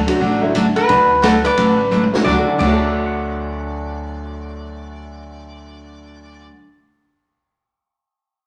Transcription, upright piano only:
0.07 D3 F#3 A3 D4 F#4
0.41 D3 F#3 A3 D4 E4
2.13 D2 D3 F#3 A3 D4 F#4
2.20 D3
2.26 A3
2.33 F#4
2.39 A4
2.48 D2
2.54 D3
2.60 A3 C#5
2.67 F#4 E5
2.73 A4 A5
2.85 D6
2.96 F#6
3.06 C#7

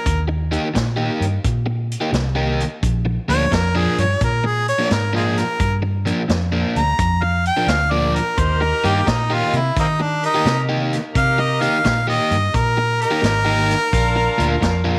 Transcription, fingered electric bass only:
0.06 D#2
0.75 A#2
1.20 G2
1.45 A#2
2.12 C2
2.83 A#1
3.29 D2
3.52 F2
3.98 G2
4.21 A#2
4.91 G#2
5.60 G2
6.29 F2
6.76 D2
6.99 F2
7.67 D2
8.38 D#2
8.84 G2
9.07 A#2
9.53 C3
9.77 D#3
10.45 C3
11.15 C3
11.85 A#2
12.31 G2
12.54 A#2
13.23 G#1
13.93 A#1
14.39 D2
14.62 F2

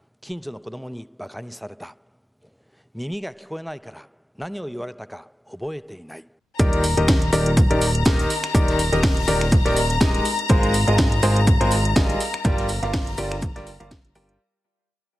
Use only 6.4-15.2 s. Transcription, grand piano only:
6.59 D#3 D#4 G4 A#4 D5
6.97 D#3 D#4 G4 A#4 D#5
7.33 D#3 D#4 G4 A#4 D5
7.70 D#3 D#4 G4 A#4 D5
8.06 D#3 D#4 G4 A#4 D#5
8.54 D#3 D#4 G4 A#4 D5
8.92 D#3 D#4 G4 A#4 D#5
9.28 D#3 D#4 G4 A#4 D5
9.65 D#3 D#4 G4 A#4 D5
10.01 G#3 D#4 G4 A#4 D#5
10.49 G#3 F4 G#4 A#4 C5
10.87 G#3 F4 G#4 A#4 D#5
11.23 G#3 F4 G#4 A#4 C5
11.61 G#3 F4 G#4 A#4 C5
11.96 G3 F4 G#4 A#4 D#5
12.45 G3 F4 G4 A#4 D5
12.83 G3 F4 G4 A#4 F5
13.18 G3 F4 G4 A#4 D5
13.56 G3 F4 G4 A#4 D5
13.80 G3 F4 G4 A#4 F5
14.15 G3 F4 G4 A#4 G5

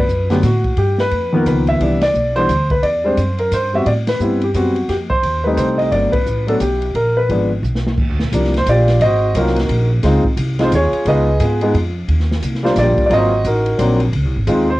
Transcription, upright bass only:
0.09 F#2
0.43 A2
0.77 G2
1.11 F2
1.46 C#2
1.80 C2
2.14 B1
2.48 D2
2.83 E2
3.17 F#2
3.51 G2
3.86 A2
4.20 G2
4.54 F#2
4.89 F2
5.23 D#2
5.57 C2
5.92 G1
6.26 A1
6.60 B1
6.95 A#1
7.29 G#1
7.63 B1
7.98 D#2
8.09 D2
8.20 A#1
8.32 C2
8.66 A#1
9.01 G#1
9.35 C2
9.69 A#1
10.03 C#2
10.24 muted upright bass stroke
10.37 C2
10.71 D#2
10.93 muted upright bass stroke
11.05 C#2
11.40 G#2
11.74 F2
12.08 D#2
12.42 C2
12.76 A#1
12.98 muted upright bass stroke
13.10 G#1
13.44 A1
13.79 A#1
14.13 C#2
14.25 C2
14.36 G#1
14.47 D#2

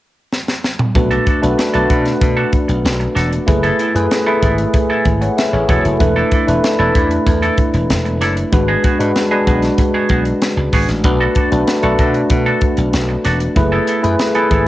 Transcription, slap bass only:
0.95 B1
1.43 B1
1.75 B1
1.90 B2
2.21 B2
2.69 B1
2.84 B1
3.16 E1
3.48 F#1
3.95 F#2
4.43 G#1
5.05 G#1
5.53 A1
5.69 E1
5.85 F#1
6.00 E1
6.48 E1
6.79 E1
7.27 E2
7.74 E1
7.90 E1
8.21 F#1
8.53 G#1
9.00 G#2
9.47 B1
10.10 B1
10.57 C#2
10.73 G#1
10.88 A1
11.04 B1
11.52 B1
11.83 B1
11.99 B2
12.30 B2
12.78 B1
12.93 B1
13.25 E1
13.56 F#1
14.04 F#2
14.51 G#1

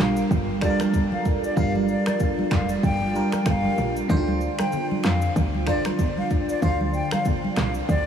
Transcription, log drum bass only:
0.00 A#1
0.31 G1
1.57 G1
2.51 F1
2.83 G1
3.46 G1
3.78 A#1
4.10 D2
5.04 F2
5.36 D2
6.62 D2
7.57 C2
7.89 D2

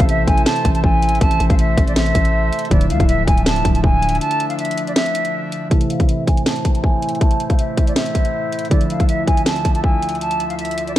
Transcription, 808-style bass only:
0.00 A1
0.27 A1
0.65 A1
0.84 A1
1.21 A1
1.40 A1
1.50 A1
1.77 A1
2.15 A1
2.71 D1
2.90 D2
3.00 D1
3.27 D1
3.65 D1
3.84 D1

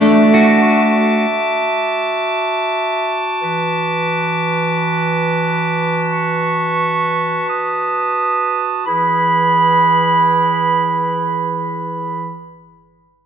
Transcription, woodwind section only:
Already playing: F#4 E5 A5 D6
3.40 E3 B4
6.13 C#6
7.50 D#6
8.86 E3 E4 G#4 B4 B5

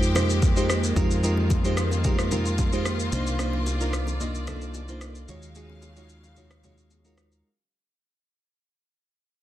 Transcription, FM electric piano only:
Already playing: G#3 D#4 F4 G4 A#4 C5
0.15 G#3 D#4 F4 G4 C5
0.56 G#3 D#4 F4 G4 C5
0.96 G#3 D#4 F4 G4 A#4
1.23 G#3 D#4 F4 G4 A#4
1.64 G#3 D#4 F4 G4 C5
2.05 G#3 D#4 F4 G4 A#4
2.31 G#3 D#4 F4 G4 A#4
2.72 G#3 D#4 F4 G4 C5
3.12 A#3 D4 D#4 F4 C5
3.39 A#3 D4 D#4 F4 C5
3.80 A#3 D4 D#4 F4 A#4
4.20 A#3 D4 D#4 F4 D#5
4.47 A#3 D4 D#4 F4 A4
4.88 A#3 D4 D#4 F4 C5
5.28 G#3 D#4 F4 F#4 C#5
5.55 G#3 D#4 F4 F#4 G#4
5.96 G#3 D#4 F4 F#4 C#5
6.37 G#3 D#4 F4 F#4 C#5
6.64 G#3 D#4 F4 F#4 C#5
7.04 G#3 D#4 F4 F#4 A#4

